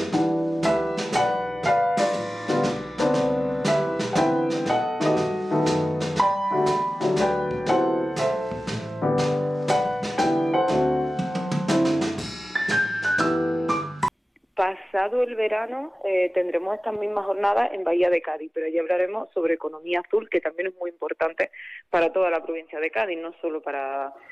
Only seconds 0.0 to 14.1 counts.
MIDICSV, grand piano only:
0, 0, Header, 1, 2, 480
1, 0, Start_track
1, 0, Key_signature, 1, "major"
1, 0, Tempo, 502513
1, 123, Time_signature, 3, 2, 24, 8
1, 13452, End_track
2, 0, Start_track
2, 0, Title_t, "Grand piano"
2, 0, Program_c, 0, 0
2, 118, Note_on_c, 0, 52, 55
2, 124, Note_on_c, 0, 55, 51
2, 124, Note_on_c, 0, 62, 51
2, 130, Note_on_c, 0, 78, 57
2, 623, Note_on_c, 0, 76, 84
2, 639, Note_on_c, 0, 71, 60
2, 645, Note_on_c, 0, 67, 59
2, 1062, Note_off_c, 0, 76, 0
2, 1089, Note_off_c, 0, 78, 0
2, 1104, Note_on_c, 0, 78, 99
2, 1113, Note_off_c, 0, 71, 0
2, 1127, Note_on_c, 0, 71, 69
2, 1129, Note_on_c, 0, 74, 67
2, 1397, Note_off_c, 0, 67, 0
2, 1472, Note_off_c, 0, 52, 0
2, 1475, Note_off_c, 0, 55, 0
2, 1475, Note_off_c, 0, 62, 0
2, 1542, Note_off_c, 0, 78, 0
2, 1554, Note_off_c, 0, 71, 0
2, 1556, Note_off_c, 0, 74, 0
2, 1582, Note_on_c, 0, 77, 103
2, 1599, Note_on_c, 0, 71, 77
2, 1602, Note_on_c, 0, 74, 75
2, 1886, Note_off_c, 0, 74, 0
2, 1897, Note_off_c, 0, 71, 0
2, 1900, Note_on_c, 0, 74, 89
2, 1911, Note_on_c, 0, 65, 58
2, 1912, Note_on_c, 0, 71, 53
2, 1913, Note_off_c, 0, 77, 0
2, 2369, Note_off_c, 0, 65, 0
2, 2373, Note_on_c, 0, 50, 73
2, 2375, Note_on_c, 0, 55, 69
2, 2379, Note_on_c, 0, 59, 66
2, 2383, Note_on_c, 0, 65, 81
2, 2510, Note_off_c, 0, 50, 0
2, 2511, Note_off_c, 0, 55, 0
2, 2513, Note_off_c, 0, 59, 0
2, 2515, Note_off_c, 0, 65, 0
2, 2820, Note_off_c, 0, 74, 0
2, 2826, Note_off_c, 0, 71, 0
2, 2858, Note_on_c, 0, 50, 69
2, 2860, Note_on_c, 0, 59, 72
2, 2864, Note_on_c, 0, 60, 69
2, 2871, Note_on_c, 0, 62, 83
2, 3458, Note_off_c, 0, 50, 0
2, 3459, Note_off_c, 0, 59, 0
2, 3461, Note_off_c, 0, 60, 0
2, 3464, Note_off_c, 0, 62, 0
2, 3514, Note_on_c, 0, 76, 84
2, 3529, Note_on_c, 0, 71, 63
2, 3530, Note_on_c, 0, 67, 59
2, 3945, Note_on_c, 0, 78, 70
2, 3951, Note_off_c, 0, 76, 0
2, 3965, Note_on_c, 0, 50, 69
2, 3967, Note_on_c, 0, 59, 62
2, 3975, Note_on_c, 0, 60, 62
2, 3975, Note_on_c, 0, 64, 78
2, 3977, Note_off_c, 0, 78, 0
2, 3982, Note_off_c, 0, 71, 0
2, 3990, Note_on_c, 0, 79, 91
2, 3996, Note_on_c, 0, 71, 67
2, 3998, Note_on_c, 0, 76, 72
2, 4279, Note_off_c, 0, 67, 0
2, 4429, Note_off_c, 0, 71, 0
2, 4430, Note_off_c, 0, 76, 0
2, 4446, Note_off_c, 0, 50, 0
2, 4447, Note_off_c, 0, 59, 0
2, 4451, Note_off_c, 0, 60, 0
2, 4451, Note_off_c, 0, 64, 0
2, 4472, Note_off_c, 0, 79, 0
2, 4484, Note_on_c, 0, 75, 73
2, 4486, Note_on_c, 0, 78, 98
2, 4491, Note_on_c, 0, 69, 71
2, 4774, Note_on_c, 0, 51, 64
2, 4779, Note_on_c, 0, 57, 57
2, 4782, Note_on_c, 0, 59, 57
2, 4782, Note_on_c, 0, 67, 68
2, 4805, Note_off_c, 0, 78, 0
2, 4811, Note_off_c, 0, 75, 0
2, 4813, Note_off_c, 0, 69, 0
2, 4825, Note_on_c, 0, 75, 77
2, 4827, Note_on_c, 0, 69, 58
2, 4829, Note_on_c, 0, 66, 53
2, 4911, Note_off_c, 0, 51, 0
2, 4913, Note_off_c, 0, 57, 0
2, 4914, Note_off_c, 0, 59, 0
2, 4915, Note_off_c, 0, 67, 0
2, 5256, Note_off_c, 0, 69, 0
2, 5261, Note_on_c, 0, 51, 66
2, 5262, Note_on_c, 0, 57, 64
2, 5266, Note_on_c, 0, 59, 57
2, 5270, Note_on_c, 0, 69, 69
2, 5722, Note_off_c, 0, 75, 0
2, 5724, Note_off_c, 0, 66, 0
2, 5859, Note_off_c, 0, 51, 0
2, 5859, Note_off_c, 0, 57, 0
2, 5861, Note_off_c, 0, 59, 0
2, 5863, Note_off_c, 0, 69, 0
2, 5918, Note_on_c, 0, 83, 104
2, 5931, Note_on_c, 0, 79, 73
2, 5938, Note_on_c, 0, 74, 76
2, 6212, Note_on_c, 0, 50, 68
2, 6219, Note_on_c, 0, 55, 67
2, 6222, Note_on_c, 0, 57, 65
2, 6226, Note_on_c, 0, 66, 74
2, 6349, Note_off_c, 0, 50, 0
2, 6352, Note_off_c, 0, 55, 0
2, 6354, Note_off_c, 0, 57, 0
2, 6356, Note_off_c, 0, 66, 0
2, 6672, Note_off_c, 0, 83, 0
2, 6679, Note_off_c, 0, 79, 0
2, 6682, Note_off_c, 0, 74, 0
2, 6687, Note_on_c, 0, 50, 64
2, 6693, Note_on_c, 0, 55, 62
2, 6695, Note_on_c, 0, 57, 55
2, 6697, Note_on_c, 0, 54, 69
2, 6876, Note_on_c, 0, 74, 71
2, 6880, Note_on_c, 0, 71, 71
2, 6889, Note_on_c, 0, 79, 91
2, 7291, Note_off_c, 0, 50, 0
2, 7294, Note_off_c, 0, 55, 0
2, 7294, Note_off_c, 0, 57, 0
2, 7296, Note_off_c, 0, 54, 0
2, 7307, Note_off_c, 0, 74, 0
2, 7309, Note_off_c, 0, 71, 0
2, 7329, Note_on_c, 0, 48, 65
2, 7336, Note_on_c, 0, 54, 57
2, 7337, Note_on_c, 0, 59, 57
2, 7341, Note_on_c, 0, 64, 68
2, 7347, Note_on_c, 0, 78, 93
2, 7350, Note_on_c, 0, 69, 71
2, 7353, Note_on_c, 0, 72, 73
2, 7360, Note_off_c, 0, 79, 0
2, 7623, Note_off_c, 0, 48, 0
2, 7626, Note_off_c, 0, 54, 0
2, 7627, Note_off_c, 0, 59, 0
2, 7629, Note_off_c, 0, 64, 0
2, 7819, Note_off_c, 0, 72, 0
2, 7822, Note_off_c, 0, 69, 0
2, 7823, Note_on_c, 0, 76, 75
2, 7829, Note_off_c, 0, 78, 0
2, 7833, Note_on_c, 0, 72, 52
2, 7836, Note_on_c, 0, 69, 57
2, 8583, Note_off_c, 0, 76, 0
2, 8588, Note_off_c, 0, 72, 0
2, 8590, Note_off_c, 0, 69, 0
2, 8613, Note_on_c, 0, 50, 72
2, 8616, Note_on_c, 0, 55, 66
2, 8623, Note_on_c, 0, 59, 62
2, 8626, Note_on_c, 0, 67, 72
2, 9212, Note_off_c, 0, 50, 0
2, 9213, Note_off_c, 0, 55, 0
2, 9217, Note_off_c, 0, 59, 0
2, 9218, Note_off_c, 0, 67, 0
2, 9259, Note_on_c, 0, 74, 62
2, 9262, Note_on_c, 0, 71, 63
2, 9266, Note_on_c, 0, 78, 90
2, 9700, Note_off_c, 0, 78, 0
2, 9723, Note_on_c, 0, 79, 97
2, 9727, Note_on_c, 0, 50, 62
2, 9728, Note_on_c, 0, 55, 61
2, 9734, Note_on_c, 0, 59, 60
2, 9738, Note_on_c, 0, 64, 71
2, 10020, Note_off_c, 0, 50, 0
2, 10020, Note_off_c, 0, 55, 0
2, 10020, Note_off_c, 0, 74, 0
2, 10022, Note_off_c, 0, 71, 0
2, 10023, Note_off_c, 0, 59, 0
2, 10025, Note_off_c, 0, 64, 0
2, 10028, Note_off_c, 0, 79, 0
2, 10064, Note_on_c, 0, 78, 92
2, 10069, Note_on_c, 0, 72, 65
2, 10074, Note_on_c, 0, 69, 63
2, 10207, Note_on_c, 0, 50, 68
2, 10211, Note_on_c, 0, 57, 58
2, 10217, Note_on_c, 0, 66, 69
2, 10218, Note_on_c, 0, 60, 62
2, 10499, Note_off_c, 0, 50, 0
2, 10502, Note_off_c, 0, 57, 0
2, 10505, Note_off_c, 0, 60, 0
2, 10505, Note_off_c, 0, 66, 0
2, 11161, Note_on_c, 0, 50, 64
2, 11163, Note_on_c, 0, 57, 59
2, 11168, Note_on_c, 0, 60, 59
2, 11172, Note_on_c, 0, 64, 73
2, 11456, Note_off_c, 0, 50, 0
2, 11457, Note_off_c, 0, 57, 0
2, 11458, Note_off_c, 0, 78, 0
2, 11460, Note_off_c, 0, 60, 0
2, 11460, Note_off_c, 0, 72, 0
2, 11462, Note_off_c, 0, 64, 0
2, 11462, Note_off_c, 0, 69, 0
2, 11992, Note_on_c, 0, 93, 79
2, 12135, Note_off_c, 0, 93, 0
2, 12142, Note_on_c, 0, 91, 81
2, 12438, Note_off_c, 0, 91, 0
2, 12460, Note_on_c, 0, 90, 69
2, 12590, Note_on_c, 0, 52, 53
2, 12597, Note_on_c, 0, 57, 50
2, 12598, Note_on_c, 0, 59, 51
2, 12599, Note_on_c, 0, 67, 61
2, 12610, Note_off_c, 0, 90, 0
2, 12612, Note_on_c, 0, 88, 75
2, 13054, Note_off_c, 0, 88, 0
2, 13076, Note_off_c, 0, 52, 0
2, 13076, Note_on_c, 0, 86, 78
2, 13080, Note_off_c, 0, 57, 0
2, 13080, Note_off_c, 0, 59, 0
2, 13081, Note_off_c, 0, 67, 0
2, 13151, Note_off_c, 0, 86, 0
2, 13400, Note_on_c, 0, 83, 83
2, 13452, Note_off_c, 0, 83, 0
2, 13452, End_track
0, 0, End_of_file